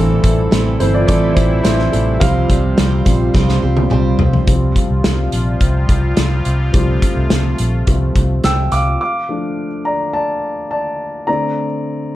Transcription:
Already playing: A1 A2 C3 E3 G3 A3 C4 E4 A4
0.23 A1 A3 C4 E4 A4, kick, closed hi-hat
0.51 A1 A3 C4 E4 A4, snare, closed hi-hat
0.80 G1 E3 A3 C4 E4 A4 C5, closed hi-hat
0.94 F4 D5
1.07 A1 A2 E3 A3 C4 E4 A4 D5, kick, closed hi-hat
1.35 A1 A3 C4 E4 A4 C5, kick, closed hi-hat
1.63 A1 A3 C4 E4 A4 C5, snare, closed hi-hat
1.79 snare
1.92 A1 A3 C4 E4 A4, closed hi-hat
2.20 C2 C3 F3 G3 C4 F4 G4 C5 F5, kick, closed hi-hat
2.48 C2 G3 C4 G4 C5, kick, closed hi-hat
2.77 C2 G3 C4 G4 C5, snare, closed hi-hat
3.05 A#1 G3 C4 G4 C5, kick, closed hi-hat
3.34 C2 C3 F3 G3 C4 G4 C5, kick, snare
3.49 snare
3.62 C2 G3 C4 G4 C5
3.77 high tom
3.90 C2 G3 C4 G4 C5, mid tom
4.18 C2 G3 C4 G4 C5, floor tom
4.33 floor tom
4.47 C2 C3 F3 G3 C4 F4, kick, closed hi-hat
4.76 kick, closed hi-hat
4.90 C2
5.04 C2, snare, closed hi-hat
5.32 A#1, closed hi-hat
5.61 C2, kick, closed hi-hat
5.89 C2, kick, closed hi-hat
6.17 C2, snare, closed hi-hat
6.45 C2, closed hi-hat
6.73 C2 F3 G3 A3 C4, kick, closed hi-hat
7.02 kick, closed hi-hat
7.16 C2
7.30 C2, snare, closed hi-hat
7.58 A#1, closed hi-hat
7.87 C2 F3 G3 C4, kick, closed hi-hat
8.16 C2, kick, closed hi-hat
8.44 C2 G5 E6, snare, closed hi-hat
8.72 C2 F5 D6, closed hi-hat
9.01 F5 D6
9.29 F3 A3 D4
9.85 D5 A#5
10.13 D5 A5
10.71 D5 A5
11.27 D3 A3 C4 D5 A#5

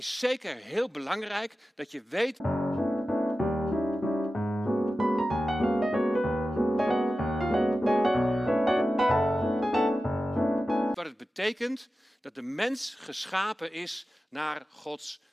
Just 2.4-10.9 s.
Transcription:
2.44 F#1 F#2
2.77 A3 B3 C#4 D4 E4
3.08 A3 B3 C#4 D4 E4
3.39 D#2 G3
3.72 G3 C#4 D#4 E4
4.02 G3 C#4 D#4 E4
4.35 G#2
4.66 G#3 A#3 B3 C#4 F#4
4.99 G#3 A#3 B3 C#4 F#4 B5
5.18 A#5
5.30 D#2 G#5
5.48 F#5
5.60 G#3 A#3 B3 C#4 F#4 F5
5.82 D#5
5.93 G#3 A#3 B3 C#4 F#4 C#5
6.15 B4
6.24 D#2
6.56 G#3 A#3 B3 C#4 F#4
6.79 G#4 C#5 D#5 G#5
6.87 G#3 A#3 B3 C#4 F#4 D#5 F#5
6.91 C#5
7.19 D#2
7.41 F4 F5
7.50 G#3 A#3 B3 C#4 F#4 C#5 D#5 F#5
7.82 G#3 A#3 B3 C#4 F#4
7.86 G#4 C#5 D#5 G#5
8.05 F#4 C#5 D5 F#5
8.14 B1
8.46 A3 B3 C#4 D4 E4 B4 C#5 E5
8.67 F#4 C#5 D5 F#5
8.77 A3 B3 C#4 D4 E4
8.98 B4 E5 F#5 B5
9.09 F#1 A4 E5 F#5 A5
9.41 A3 B3 C#4 D4 E4
9.62 G#4 G#5
9.72 A3 B3 C#4 D4 E4 A4 E5 F#5 A5
10.04 F#1
10.36 A3 B3 C#4 D4 E4
10.68 A3 B3 C#4 D4 E4 G#5

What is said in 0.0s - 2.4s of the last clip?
is zeker heel belangrijk dat je weet